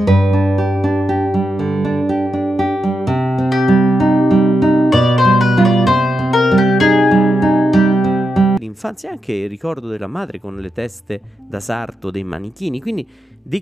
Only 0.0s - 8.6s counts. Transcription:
<<
  \new Staff \with { instrumentName = "Mandolin" } { \time 3/4 \key c \minor \tempo 4 = 64 r2. | r8 g'4. d''16 c''16 b'16 d''16 | c''8 bes'16 g'16 aes'4 g'4 | }
  \new Staff \with { instrumentName = "Nylon-string guitar" } { \time 3/4 \key c \minor << { b'2~ b'8 r8 | r2. | r2. | } \\ { g,16 d'16 g'16 d'16 g'16 g16 d16 d'16 g'16 d'16 g'16 g16 | \tuplet 3/2 { c8 c'8 g8 ees'8 g8 ees'8 b,8 g8 <g f'>8 } | \tuplet 3/2 { c8 c'8 g8 ees'8 g8 ees'8 g8 c'8 g8 } | } >> }
>>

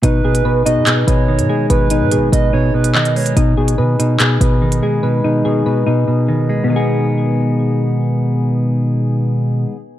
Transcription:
<<
  \new Staff \with { instrumentName = "Soft synth lead" } { \time 4/4 \key gis \minor \tempo 4 = 144 b'4. dis''4 cis''4. | b'4. dis''8 cis''8 b'8 dis''8 cis''8 | r1 | r1 |
r1 | r1 | }
  \new Staff \with { instrumentName = "Synth keys" } { \time 4/4 \key gis \minor dis'8 gis'8 b'8 dis'8 gis'8 b'4 gis'8 | b'8 dis'8 gis'8 b'8 dis'2 | dis'8 gis'8 b'8 dis'8 gis'8 b'4 gis'8 | b'8 dis'8 gis'8 b'8 dis'2 |
<b dis' gis'>1~ | <b dis' gis'>1 | }
  \new Staff \with { instrumentName = "Clean electric guitar" } { \clef bass \time 4/4 \key gis \minor b,8 b,8 b,8 b,8 b,8 b,8 dis8 gis8 | b,8 b,8 b,8 b,8 b,8 b,8 dis8 gis8 | b,8 b,8 b,8 b,8 b,8 b,8 dis8 gis8 | b,8 b,8 b,8 b,8 b,8 b,8 dis8 gis8 |
<b, dis gis b>1~ | <b, dis gis b>1 | }
  \new Staff \with { instrumentName = "808-style bass" } { \clef bass \time 4/4 \key gis \minor gis,,4.~ gis,,16 gis,8. gis,,8. gis,16 r8 | gis,,8. gis,16. gis,,16. gis,,4. r4 | gis,,4 dis8 r4 gis,,4 r8 | r1 |
r1 | r1 | }
  \new DrumStaff \with { instrumentName = "Drums" } \drummode { \time 4/4 hh8. hh16 r8 hh8 <hc hh>8 hh8 r16 hh8. | hh8 hh8 hh8 hh8 r8. hh16 hc16 hh16 hho16 hh16 | hh8. hh16 r8 hh8 <hc hh>8 hh8 r16 hh8. | r4 r4 r4 r4 |
r4 r4 r4 r4 | r4 r4 r4 r4 | }
>>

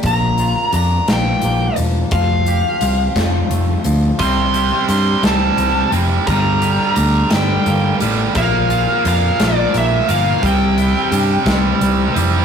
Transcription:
<<
  \new Staff \with { instrumentName = "Lead electric guitar" } { \time 6/8 \key bes \lydian \tempo 4. = 58 bes''4 bes''8 g''4 r8 | f''2 r4 | c'''4 c'''8 a''4 r8 | bes''4 bes''8 g''4 r8 |
f''4 f''8 d''8 e''8 f''8 | g''2~ g''8 r8 | }
  \new Staff \with { instrumentName = "Clean electric guitar" } { \clef bass \time 6/8 \key bes \lydian bes,8 f'8 d'8 f8 bes8 f8 | f8 g'8 c'8 f8 a8 f8 | c8 g'8 d'8 e8 c'8 e8 | g8 g'8 d'8 g8 bes8 g8 |
bes,8 f'8 d'8 f8 bes8 f8 | c8 e'8 d'8 e8 g8 e8 | }
  \new Staff \with { instrumentName = "Distorted electric guitar" } { \clef bass \time 6/8 \key bes \lydian r2. | r2. | <c g c'>2~ <c g c'>8 <c g c'>8 | <g, d g>2~ <g, d g>8 <g, d g>8 |
<bes, f bes>2~ <bes, f bes>8 <bes, f bes>8 | <c g c'>2~ <c g c'>8 <c g c'>8 | }
  \new Staff \with { instrumentName = "Picked electric bass" } { \clef bass \time 6/8 \key bes \lydian bes,,4 f,8 bes,,8 bes,,8 e,,8 | f,,4 c,8 f,,8 f,,8 d,8 | c,4 g,8 c,8 c,8 f,,8 | g,,4 d,8 g,,8 g,,8 a,,8 |
bes,,4 f,8 bes,,8 bes,,8 g,,8 | c,4 g,8 c,8 c,8 f,,8 | }
  \new DrumStaff \with { instrumentName = "Drums" } \drummode { \time 6/8 <hh bd>8 hh8 hh8 <hh sn>8 hh8 hh8 | <hh bd>8 hh8 hh8 <hh bd sn>8 hh8 hh8 | <hh bd>8 hh8 hh8 <hh sn>8 hh8 hh8 | <hh bd>8 hh8 hh8 <hh sn>8 hh8 hh8 |
<hh bd>8 hh8 hh8 <hh sn>8 hh8 hh8 | <hh bd>8 hh8 hh8 <hh bd sn>8 hh8 hh8 | }
>>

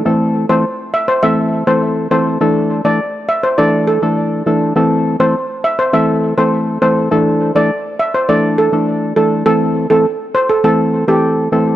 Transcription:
<<
  \new Staff \with { instrumentName = "Steel pan" } { \time 4/4 \key a \minor \tempo 4 = 102 r8. c''16 r8 e''16 c''16 e''16 r8 c''16 r8 c''16 r16 | r8. d''16 r8 e''16 c''16 d''16 r16 a'16 r4 r16 | r8. c''16 r8 e''16 c''16 e''16 r8 c''16 r8 c''16 r16 | r8. d''16 r8 e''16 c''16 d''16 r16 a'16 r8. a'16 r16 |
a'16 r8 a'16 r8 c''16 a'16 a'16 r8 g'16 r4 | }
  \new Staff \with { instrumentName = "Synth stab" } { \time 4/4 \key a \minor <e a c' a'>8. <e a c' a'>16 r4 <e a c' a'>8. <e a c' a'>8. <e a c' a'>8 | <e a d' a'>8. <e a d' a'>16 r4 <e a d' a'>8. <e a d' a'>8. <e a d' a'>8 | <e a c' a'>8. <e a c' a'>16 r4 <e a c' a'>8. <e a c' a'>8. <e a c' a'>8 | <e a d' a'>8. <e a d' a'>16 r4 <e a d' a'>8. <e a d' a'>8. <e a d' a'>8 |
<e a c' a'>8. <e a c' a'>16 r4 <e a c' a'>8. <e a c' a'>8. <e a c' a'>8 | }
>>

